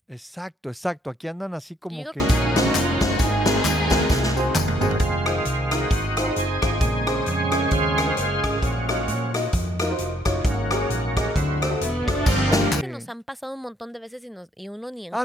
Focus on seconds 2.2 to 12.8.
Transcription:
Already playing: tonewheel organ D#3 F#3 A#3 C#4 F#4
2.29 fingered electric bass A#1, string section C#4 D#4 G#4, kick, closed hi-hat, tambourine
2.55 grand piano C#4 D#4 F#4 C5, string section F#4, snare, closed hi-hat, tambourine
2.74 fingered electric bass F1, string section F4, clap, closed hi-hat, tambourine
3.00 fingered electric bass F#1, grand piano C#4 D#4 F#4 C5, string section F#4, kick, snare, closed hi-hat, tambourine
3.19 fingered electric bass G#1, grand piano G#2, tonewheel organ G#3 C4, string section C4 D#4 G#4, kick, closed hi-hat, tambourine
3.45 grand piano C4 F#4 G#4 A#4, snare, closed hi-hat, tambourine
3.64 fingered electric bass D#2, clap, closed hi-hat, tambourine
3.90 grand piano C4 F#4 G#4 A#4, kick, snare, closed hi-hat, tambourine
4.09 fingered electric bass C2, kick, snare, tambourine
4.23 snare
4.36 grand piano C4 F#4 G#4 C5, tambourine
4.55 fingered electric bass F1, clap, mid tom, tambourine
4.68 mid tom
4.80 fingered electric bass F#1, grand piano C4 F#4 G#4 C5, floor tom, tambourine
4.91 floor tom
4.99 fingered electric bass F1, tonewheel organ G#3 C4 F4, kick, closed hi-hat
5.26 tonewheel organ D#3 G#3 C4, grand piano D#4 F4 G#4 C5, cross-stick, closed hi-hat
5.45 fingered electric bass C2, closed hi-hat
5.71 tonewheel organ C4 D#4 F#4, grand piano D#4 F4 G#4 A#4, cross-stick, closed hi-hat
5.91 fingered electric bass G#1, kick, closed hi-hat
6.17 grand piano D#4 F4 G#4 C5, cross-stick, closed hi-hat
6.26 grand piano D#4 F4 G#4 C5
6.36 fingered electric bass F#1, tonewheel organ C4 D#4 G#4, closed hi-hat
6.62 fingered electric bass G#1, grand piano D#4 F4 G#4 C5, kick, cross-stick, closed hi-hat
6.80 fingered electric bass A#1, grand piano A#2, tonewheel organ C#3 G#3 C4, kick, closed hi-hat
7.07 grand piano C#4 G#4 A#4 C5, cross-stick, closed hi-hat
7.26 fingered electric bass F2, tonewheel organ C4 C#4 G#4, closed hi-hat
7.51 grand piano C#4 G#4 A#4 D#5, cross-stick, closed hi-hat
7.71 fingered electric bass D#2, tonewheel organ F4 G#4 C5, kick, closed hi-hat
7.98 grand piano C#4 G#4 A#4 C#5, cross-stick, closed hi-hat
8.07 grand piano C#4 G#4 A#4 C5
8.17 fingered electric bass F#1, closed hi-hat
8.43 fingered electric bass G#1, grand piano C#4 G#4 A#4 D#5, kick, cross-stick, closed hi-hat
8.62 fingered electric bass A#1, grand piano A#2, tonewheel organ F3 F#3 C#4, kick, closed hi-hat
8.89 grand piano D#4 F4 F#4 C#5, cross-stick, closed hi-hat
9.08 fingered electric bass A#2, closed hi-hat
9.34 grand piano D#4 F4 F#4 D#5, cross-stick, closed hi-hat
9.53 fingered electric bass F2, kick, closed hi-hat
9.79 grand piano D#4 F4 F#4 A#4, cross-stick, closed hi-hat
9.90 grand piano D#4 F4 F#4 C5
9.98 fingered electric bass F1, closed hi-hat
10.25 fingered electric bass F#1, grand piano D#4 F4 F#4 C#5, kick, cross-stick, closed hi-hat
10.44 fingered electric bass G#1, grand piano G#2, tonewheel organ F#3 A#3 C#4, kick, closed hi-hat
10.71 grand piano F#4 G#4 A#4 C#5, cross-stick, closed hi-hat
10.89 fingered electric bass A#1, closed hi-hat
11.16 grand piano F#4 G#4 A#4 D#5, kick, cross-stick, closed hi-hat
11.34 fingered electric bass D2, grand piano D3, tonewheel organ F#3 C4 E4, kick, closed hi-hat
11.61 grand piano F#4 A4 C5 D5, cross-stick, closed hi-hat
11.70 grand piano F#4 A4 C5 E5
11.81 fingered electric bass E1, string section B3, closed hi-hat
12.07 fingered electric bass F#1, string section D4, grand piano F#4 A4 C5 E5, kick, cross-stick, closed hi-hat
12.25 fingered electric bass G1, grand piano G2, string section F3 C4, tonewheel organ D4 G4 A#4 F5, kick, crash, tambourine
12.51 string section A#3, grand piano D4 F4 G4 A#4 D5, snare, ride, tambourine
12.72 fingered electric bass D2, string section A#3, clap, ride, tambourine

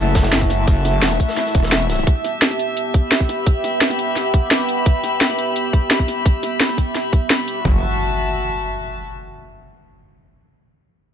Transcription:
Already playing: detuned saw bass F#1, analog synth pad A3 E4 E5, string section F#4 E5 A5
0.15 kick, snare, closed hi-hat
0.23 snare, closed hi-hat
0.33 snare, closed hi-hat
0.41 kick, closed hi-hat
0.50 snare, closed hi-hat
0.68 detuned saw bass F#1, kick, closed hi-hat
0.85 snare, closed hi-hat
1.02 detuned saw bass E1, snare, closed hi-hat
1.11 snare
1.20 kick, closed hi-hat
1.29 snare
1.37 snare, closed hi-hat
1.46 snare
1.54 detuned saw bass E1, kick, closed hi-hat
1.63 snare
1.72 snare, closed hi-hat
1.81 closed hi-hat
1.90 snare, closed hi-hat
1.98 snare
2.07 analog synth pad B3 G4, string section G4, kick, closed hi-hat
2.25 snare, closed hi-hat
2.42 snare, closed hi-hat
2.51 snare
2.59 closed hi-hat
2.77 closed hi-hat
2.94 kick, closed hi-hat
3.03 string section B5
3.12 snare, closed hi-hat
3.20 kick
3.29 snare, closed hi-hat
3.47 kick, closed hi-hat
3.64 snare, closed hi-hat
3.81 snare, closed hi-hat
3.90 snare
3.99 closed hi-hat
4.16 snare, closed hi-hat
4.34 kick, closed hi-hat
4.51 snare, closed hi-hat
4.69 closed hi-hat
4.86 kick, closed hi-hat
5.04 snare, closed hi-hat
5.21 snare, closed hi-hat
5.30 snare
5.39 closed hi-hat
5.56 closed hi-hat
5.73 kick, closed hi-hat
5.91 snare, closed hi-hat
5.99 kick
6.08 snare, closed hi-hat
6.26 kick, closed hi-hat
6.43 snare, closed hi-hat
6.61 snare, closed hi-hat
6.69 snare
6.78 kick, closed hi-hat
6.95 snare, closed hi-hat
7.13 kick, closed hi-hat
7.30 snare, closed hi-hat
7.48 closed hi-hat
7.65 detuned saw bass F#1, analog synth pad A3 F#4 E5, string section F#4, kick, floor tom, impact
7.70 string section E5
7.76 string section A5

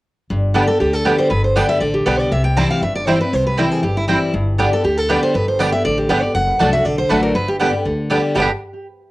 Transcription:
0.30 upright bass G1, steel-string acoustic guitar G2
0.54 steel-string acoustic guitar D3 G3 B3 G4, five-string banjo G3 B3 D4, mandolin B3 G4 D5 G5
0.68 steel-string acoustic guitar B3 G4 A4
0.80 upright bass D2, steel-string acoustic guitar D3 G4
0.93 steel-string acoustic guitar A4
1.05 steel-string acoustic guitar D3 G3 B3 G4 B4, five-string banjo G3 B3 D4, mandolin B3 G4 D5 G5
1.18 steel-string acoustic guitar C5
1.30 upright bass G1, steel-string acoustic guitar G2 B4
1.44 steel-string acoustic guitar C5
1.56 steel-string acoustic guitar D3 G3 B3 G4 D5, five-string banjo G3 B3 D4, mandolin B3 G4 D5 G5
1.69 steel-string acoustic guitar E5
1.80 upright bass A1, steel-string acoustic guitar D3 D5
1.94 steel-string acoustic guitar G4
2.06 upright bass B1, steel-string acoustic guitar D3 G3 B3 G4 B4, five-string banjo G3 B3 D4, mandolin B3 G4 D5 G5
2.19 steel-string acoustic guitar D5
2.31 upright bass C2, steel-string acoustic guitar C3 E5
2.44 steel-string acoustic guitar G5
2.56 steel-string acoustic guitar E3 G3 C4 E4 A5, five-string banjo G3 C4 E4, mandolin C4 E4 C5 G5
2.70 steel-string acoustic guitar F5
2.82 upright bass G1, steel-string acoustic guitar G2 E5
2.95 steel-string acoustic guitar D5
3.07 steel-string acoustic guitar E3 G3 C4 E4 C5, five-string banjo G3 C4 E4, mandolin C4 E4 C5 G5
3.20 steel-string acoustic guitar C4 E4 B4
3.33 upright bass C2, steel-string acoustic guitar C3 C5
3.47 steel-string acoustic guitar B4
3.57 steel-string acoustic guitar E3 G3 C4 E4 A4, five-string banjo G3 C4 E4, mandolin C4 E4 C5 G5
3.71 steel-string acoustic guitar G#4
3.83 upright bass G1, steel-string acoustic guitar G2 G4
3.97 steel-string acoustic guitar E4
4.07 steel-string acoustic guitar E3 G3 C4 E4, five-string banjo G3 C4 E4, mandolin C4 E4 C5 G5
4.33 upright bass G1, steel-string acoustic guitar G2
4.58 steel-string acoustic guitar D3 G3 B3 G4, five-string banjo G3 B3 D4, mandolin B3 G4 D5 G5
4.71 steel-string acoustic guitar B3 G4 A4
4.84 upright bass D2, steel-string acoustic guitar D3 G4
4.97 steel-string acoustic guitar A4
5.09 steel-string acoustic guitar D3 G3 B3 G4 B4, five-string banjo G3 B3 D4, mandolin B3 G4 D5 G5
5.23 steel-string acoustic guitar C5
5.34 upright bass G1, steel-string acoustic guitar G2 B4
5.48 steel-string acoustic guitar C5
5.59 steel-string acoustic guitar D3 G3 B3 G4 D5, five-string banjo G3 B3 D4, mandolin B3 G4 D5 G5
5.72 steel-string acoustic guitar B3 G4 E5
5.85 upright bass A1, steel-string acoustic guitar D3 D5
5.98 steel-string acoustic guitar G4
6.09 upright bass G1, steel-string acoustic guitar D3 G3 B3 G4 B4, five-string banjo G3 B3 D4, mandolin B3 G4 D5 G5
6.22 steel-string acoustic guitar B3 G4 D5
6.35 upright bass F#1, steel-string acoustic guitar F#2 F#5
6.59 upright bass C2, steel-string acoustic guitar F#3 A3 D4 F#4, mandolin A3 F#4 D5 A5, five-string banjo A3 D4
6.73 steel-string acoustic guitar D4 F#4 E5
6.85 upright bass B1, steel-string acoustic guitar D3 D5
6.98 steel-string acoustic guitar C5
7.09 upright bass A1, steel-string acoustic guitar F#3 A3 D4 F#4 B4, mandolin A3 F#4 D5 A5, five-string banjo A3 D4
7.23 steel-string acoustic guitar A#4
7.35 upright bass G1, steel-string acoustic guitar G2 B4
7.48 steel-string acoustic guitar G4
7.60 steel-string acoustic guitar D3 G3 B3 G4, five-string banjo G3 B3 D4, mandolin B3 G4 D5 G5
7.73 steel-string acoustic guitar B3 G4
7.85 upright bass D2, steel-string acoustic guitar D3
8.10 steel-string acoustic guitar D3 G3 B3 G4, five-string banjo G3 B3 D4, mandolin B3 G4 D5 G5
8.35 upright bass G1, steel-string acoustic guitar G2 B2 D3 G3 B3 G4, five-string banjo G3 B3, mandolin B3 G4 D5 G5
8.40 five-string banjo D4 G4

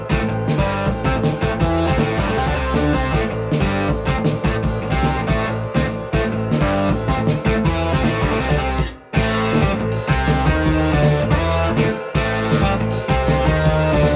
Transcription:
0.10 picked electric bass A1, overdriven electric guitar A2 A3, transistor combo organ A4 C5 G5, kick, crash
0.20 picked electric bass A1, overdriven electric guitar A2
0.29 picked electric bass A1, overdriven electric guitar A2
0.48 snare, crash
0.58 picked electric bass G1, overdriven electric guitar G2 G3, kick
0.86 picked electric bass A1, overdriven electric guitar A2, kick, crash
1.04 picked electric bass C2, overdriven electric guitar C3 C4, kick
1.15 picked electric bass A1, overdriven electric guitar A2
1.24 snare, crash
1.42 picked electric bass A1, overdriven electric guitar A2 A3, kick
1.51 picked electric bass A1, overdriven electric guitar A2
1.60 picked electric bass E2, overdriven electric guitar E3 E4, kick, crash
1.88 picked electric bass C2, overdriven electric guitar C3 C4, kick
1.98 picked electric bass A1, overdriven electric guitar A2 A3, snare, crash
2.17 picked electric bass G1, overdriven electric guitar G2 G3, kick
2.26 picked electric bass A1, overdriven electric guitar A2 A3
2.37 picked electric bass C2, overdriven electric guitar C3 C4, crash
2.46 picked electric bass D2, overdriven electric guitar D3 D4, kick
2.54 picked electric bass C2, overdriven electric guitar C3 C4
2.74 picked electric bass D2, overdriven electric guitar D3 D4, snare, crash
2.93 picked electric bass C2, overdriven electric guitar C3 C4, kick
3.12 picked electric bass A1, overdriven electric guitar A2 A3, transistor combo organ A4 C5 D5, kick, crash
3.22 picked electric bass A1, overdriven electric guitar A2
3.31 picked electric bass A1, overdriven electric guitar A2
3.52 snare, crash
3.60 picked electric bass G1, overdriven electric guitar G2 G3, kick
3.88 picked electric bass A1, overdriven electric guitar A2, kick, crash
4.06 picked electric bass C2, overdriven electric guitar C3 C4, kick
4.16 picked electric bass A1, overdriven electric guitar A2
4.25 snare, crash
4.44 picked electric bass A1, overdriven electric guitar A2 A3, kick
4.53 picked electric bass A1, overdriven electric guitar A2
4.63 picked electric bass A1, overdriven electric guitar A2, kick, crash
4.81 picked electric bass A1, overdriven electric guitar A2
4.90 picked electric bass C2, overdriven electric guitar C3 C4, kick
5.03 snare, crash
5.19 picked electric bass A1, overdriven electric guitar A2
5.27 picked electric bass A1, overdriven electric guitar A2 A3, kick
5.39 crash
5.46 picked electric bass A1, overdriven electric guitar A2
5.75 picked electric bass C2, overdriven electric guitar C3 C4, snare, crash
5.85 picked electric bass A1, overdriven electric guitar A2
6.11 picked electric bass A1, overdriven electric guitar A2 A3, transistor combo organ A4 C5 E5, kick, crash
6.23 picked electric bass A1, overdriven electric guitar A2
6.32 picked electric bass A1, overdriven electric guitar A2
6.51 snare, crash
6.61 picked electric bass G1, overdriven electric guitar G2 G3, kick
6.89 picked electric bass A1, overdriven electric guitar A2, kick, crash
7.08 picked electric bass C2, overdriven electric guitar C3 C4, kick
7.17 picked electric bass A1, overdriven electric guitar A2
7.27 snare, crash
7.45 picked electric bass A1, overdriven electric guitar A2 A3, kick
7.56 overdriven electric guitar A2
7.65 picked electric bass E2, overdriven electric guitar E3 E4, kick, crash
7.92 picked electric bass C2, overdriven electric guitar C3 C4, kick
8.01 picked electric bass A1, overdriven electric guitar A2 A3, snare, crash
8.21 picked electric bass G1, overdriven electric guitar G2 G3, kick
8.30 picked electric bass A1, overdriven electric guitar A2 A3
8.39 picked electric bass C2, overdriven electric guitar C3 C4, crash
8.49 picked electric bass D2, overdriven electric guitar D3 D4, kick
8.57 picked electric bass C2, overdriven electric guitar C3 C4
8.78 kick, crash
9.12 picked electric bass A1, overdriven electric guitar A2 A3, transistor combo organ A4 C5, kick
9.17 crash
9.53 snare, crash
9.61 picked electric bass G2, overdriven electric guitar G3 G4, kick
9.71 picked electric bass A1, overdriven electric guitar A2
9.80 picked electric bass A1, overdriven electric guitar A2
9.92 crash
10.08 picked electric bass C2, overdriven electric guitar C3 C4, kick
10.28 snare, crash
10.46 picked electric bass D#2, overdriven electric guitar D#3 D#4, kick
10.66 kick, crash
10.92 picked electric bass D2, overdriven electric guitar D3 D4, kick
11.03 snare, crash
11.21 picked electric bass A1, overdriven electric guitar A2
11.30 picked electric bass E2, overdriven electric guitar E3 E4, kick
11.39 crash
11.59 transistor combo organ A5
11.68 picked electric bass A1, overdriven electric guitar A2
11.75 picked electric bass A1, overdriven electric guitar A2 A3, transistor combo organ E5, snare, crash
11.87 muted overdriven electric guitar stroke, muted picked electric bass stroke
12.14 picked electric bass A1, overdriven electric guitar A2 A3, transistor combo organ A4 C5, kick, crash
12.52 snare, crash
12.62 picked electric bass G2, overdriven electric guitar G3 G4, kick
12.70 picked electric bass A1, overdriven electric guitar A2
12.80 picked electric bass A1, overdriven electric guitar A2
12.90 crash
13.08 picked electric bass C2, overdriven electric guitar C3 C4, kick
13.28 snare, crash
13.45 picked electric bass D#2, overdriven electric guitar D#3 D#4, kick
13.65 kick, crash
13.93 picked electric bass D2, overdriven electric guitar D3 D4, kick
14.03 snare, crash

